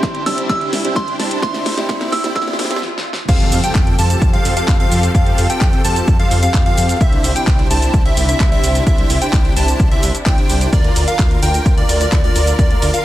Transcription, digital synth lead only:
3.29 3.61 F5 loud
3.64 3.96 G5 medium
3.98 4.31 A5 medium
4.33 4.54 F5 medium
4.57 4.77 F5 loud
4.80 5.12 F5 loud
5.15 5.47 F5 loud
5.50 5.82 G5 medium
5.85 6.17 A5 medium
6.19 6.40 F5 medium
6.43 6.63 F5 loud
6.66 6.98 F5 loud
7.01 7.33 E5 loud
7.36 7.68 G5 medium
7.70 8.03 A5 medium
8.05 8.26 E5 medium
8.29 8.49 E5 loud
8.52 8.84 E5 loud
8.87 9.19 E5 loud
9.22 9.54 G5 medium
9.56 9.89 A5 medium
9.91 10.12 E5 medium
10.26 10.70 G5 medium
10.73 11.05 D5 loud
11.08 11.40 F5 medium
11.43 11.75 G5 loud
11.77 11.98 D5 medium
12.01 12.21 D5 loud
12.24 12.56 D5 loud
12.59 12.91 D5 loud
12.94 13.05 F5 medium

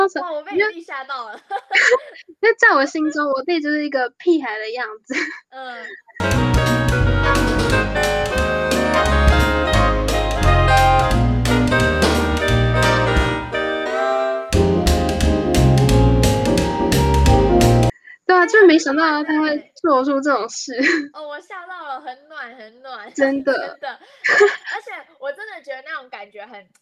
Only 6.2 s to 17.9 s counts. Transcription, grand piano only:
7.34 7.54 A#3 soft
7.34 7.54 C#4 soft
7.34 7.54 D#4 soft
7.34 7.55 F#4 medium
8.70 8.91 A#3 medium
8.70 8.91 C4 soft
8.70 8.92 D#4 soft
8.70 8.92 F#4 medium
9.72 10.25 G#3 medium
9.72 10.25 C4 medium
9.72 10.26 D#4 soft
9.72 10.26 F4 medium
11.09 11.62 G#3 soft
11.09 11.62 B3 soft
11.09 11.63 D4 soft
11.09 11.63 F4 medium
12.81 13.02 G3 medium
12.81 13.02 A#3 medium
12.81 13.03 D4 soft
12.81 13.03 F4 medium
14.52 14.73 F3 medium
14.52 14.73 G#3 medium
14.52 14.73 C4 medium
14.52 14.74 D#4 medium
14.52 14.74 G4 medium
16.45 16.57 F3 medium
16.45 16.57 A#3 medium
16.45 16.57 C#4 medium
16.45 16.57 D#4 medium
16.45 16.58 G4 medium
16.79 16.90 F3 medium
16.79 16.91 A#3 medium
16.79 16.91 C#4 soft
16.79 16.91 D#4 medium
16.79 16.91 G4 medium

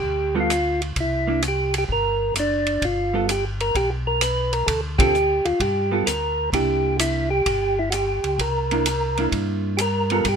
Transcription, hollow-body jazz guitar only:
0.35 0.49 G3 medium
0.35 0.49 B3 medium
0.35 0.49 F4 medium
0.35 0.50 A4 medium
1.27 1.42 A#3 medium
1.27 1.42 D4 medium
1.27 1.42 E4 medium
3.14 3.27 G3 medium
3.14 3.28 B3 medium
3.14 3.28 F4 medium
3.14 3.28 A4 medium
4.99 5.13 D3 soft
4.99 5.13 C4 medium
4.99 5.13 F4 medium
4.99 5.13 A4 medium
5.91 6.05 G3 medium
5.91 6.06 B3 medium
5.91 6.06 F4 medium
5.91 6.06 A4 medium
6.53 7.25 A#3 soft
6.53 7.25 D4 medium
6.53 7.25 E4 medium
8.72 8.85 A#3 soft
8.72 8.85 D4 medium
8.72 8.86 E4 medium
9.18 9.77 A#3 medium
9.18 9.77 D4 medium
9.18 9.77 E4 medium
10.11 10.25 G3 medium
10.11 10.25 B3 medium
10.11 10.25 F4 medium
10.11 10.25 A4 medium

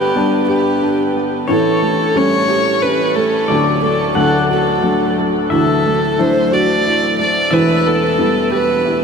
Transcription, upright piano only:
0.00 1.44 G1 medium
0.00 1.45 G2 medium
0.15 0.80 G3 soft
0.15 0.80 B3 soft
0.15 0.80 D4 medium
1.48 3.45 A1 soft
1.48 3.45 A2 medium
2.14 2.80 G3 soft
2.14 2.80 A3 soft
2.14 2.80 C#4 soft
3.50 4.13 D1 medium
3.50 4.14 D2 medium
4.15 5.46 D1 medium
4.15 5.47 D2 medium
4.82 5.48 F#3 soft
4.82 5.48 A3 soft
4.82 5.49 D4 medium
5.50 7.48 D1 medium
5.50 7.48 D2 medium
6.18 6.83 E3 soft
6.18 6.83 F#3 soft
6.18 6.83 D4 medium
7.52 9.03 E1 medium
7.52 9.03 E2 medium
8.18 8.83 E3 soft
8.18 8.83 G3 soft
8.18 8.83 B3 medium

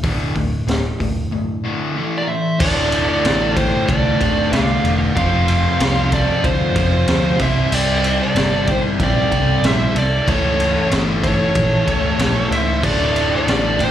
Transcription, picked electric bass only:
0.04 0.29 D1 medium
0.35 0.60 D1 medium
0.67 0.92 D1 medium
1.00 1.25 D1 medium
2.60 3.07 D1 medium
3.25 3.72 A1 medium
3.89 4.12 C2 medium
4.21 4.44 D1 medium
4.52 4.76 C2 loud
4.84 5.08 E1 medium
5.16 5.63 F1 loud
5.80 6.27 C2 medium
6.44 6.68 D2 medium
6.76 6.99 F1 medium
7.07 7.31 D2 loud
7.40 7.64 C2 medium
7.72 8.19 C2 medium
8.35 8.82 G1 medium
9.00 9.23 A#1 loud
9.32 9.55 C2 loud
9.62 9.86 A#1 medium
9.95 10.19 C2 loud
10.28 10.75 C#2 medium
10.91 11.38 G1 medium
11.56 11.79 A#1 loud
11.88 12.11 C#2 medium
12.19 12.43 A#1 loud
12.50 12.85 C#2 medium
12.84 13.30 D1 loud
13.47 13.90 A1 medium

